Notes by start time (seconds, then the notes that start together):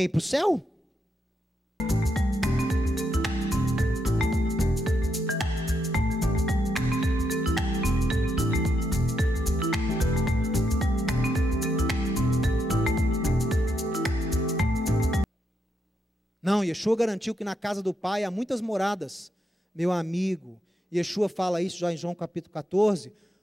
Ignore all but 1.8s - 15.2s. Already playing: E3 A3 C4 G4 A4
1.89 A1 E3 A3 D4 G4, cabasa
2.05 udu, cabasa
2.16 G3, kick, cabasa
2.33 cabasa
2.42 E1 E3 A3 C4 D4, finger snap, cabasa
2.46 G4
2.59 C4, cabasa
2.70 A4, kick, cabasa
2.85 udu, cabasa
2.97 A4, cabasa
3.14 E4, udu, cabasa
3.24 G3, finger snap, kick, cabasa
3.41 cabasa
3.52 E1 C4, cabasa
3.68 cabasa
3.78 A1 A4, kick, cabasa
3.95 cabasa
4.04 A1 E3 A3 D4 E4 G4, cabasa
4.21 A3, udu, cabasa
4.32 kick, cabasa
4.50 cabasa
4.59 E1 E3 A3 D4 G4, cabasa
4.77 cabasa
4.86 A4, kick, cabasa
5.02 udu, cabasa
5.14 cabasa
5.29 E3, cabasa
5.41 finger snap, kick, cabasa
5.57 cabasa
5.68 udu, cabasa
5.84 cabasa
5.94 A1 A3, kick, cabasa
6.11 cabasa
6.21 A1 E3 A3 D4 G4, cabasa
6.37 udu, cabasa
6.48 G3, kick, cabasa
6.66 cabasa
6.76 E1 C4, finger snap, cabasa
6.92 C4, cabasa
7.03 A4, kick, cabasa
7.18 udu, cabasa
7.30 A4, cabasa
7.46 E4, udu, cabasa
7.57 G3, finger snap, kick, cabasa
7.74 cabasa
7.84 E1 C4, cabasa
8.01 cabasa
8.10 A1 A4, kick, cabasa
8.28 cabasa
8.37 A1 E3 A3 D4 E4 G4, cabasa
8.53 A3, udu, cabasa
8.65 kick, cabasa
8.82 cabasa
8.92 E1, cabasa
9.08 cabasa
9.19 A4, kick, cabasa
9.36 udu, cabasa
9.46 D2, cabasa
9.62 E4, cabasa
9.73 A3, finger snap, kick, cabasa
9.88 E3 A3 D4 G4, cabasa
9.99 E1 E3 A3 D4 G4 B4, udu, cabasa
10.16 A3, cabasa
10.27 A1 A3, kick, cabasa
10.44 cabasa
10.53 A1 E3 A3 D4 G4, cabasa
10.71 udu, cabasa
10.81 G3, kick, cabasa
10.98 cabasa
11.06 E1 E3 A3 C4 D4, finger snap, cabasa
11.10 G4
11.24 C4, cabasa
11.35 A4, kick, cabasa
11.51 udu, cabasa
11.62 A4, cabasa
11.79 E4, udu, cabasa
11.89 G3, finger snap, kick, cabasa
12.06 cabasa
12.16 E1 C4, cabasa
12.33 cabasa
12.43 A1 A4, kick, cabasa
12.60 cabasa
12.69 A1 E3 A3 D4 E4 G4, cabasa
12.86 A3, udu, cabasa
12.97 kick, cabasa
13.14 cabasa
13.23 E1 E3 A3 D4 G4, cabasa
13.40 cabasa
13.51 A4, kick, cabasa
13.68 udu, cabasa
13.78 cabasa
13.95 E4, cabasa
14.05 finger snap, kick, cabasa
14.21 cabasa
14.32 udu, cabasa
14.49 cabasa
14.59 A1 A3, kick, cabasa
14.76 cabasa
14.86 A1 E3 A3 D4 G4, cabasa
15.03 udu, cabasa
15.13 G3, kick, cabasa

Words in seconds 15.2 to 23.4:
Não, Yeshua garantiu que na casa do Pai há muitas moradas. Meu amigo, Yeshua fala isso já em João capítulo 14,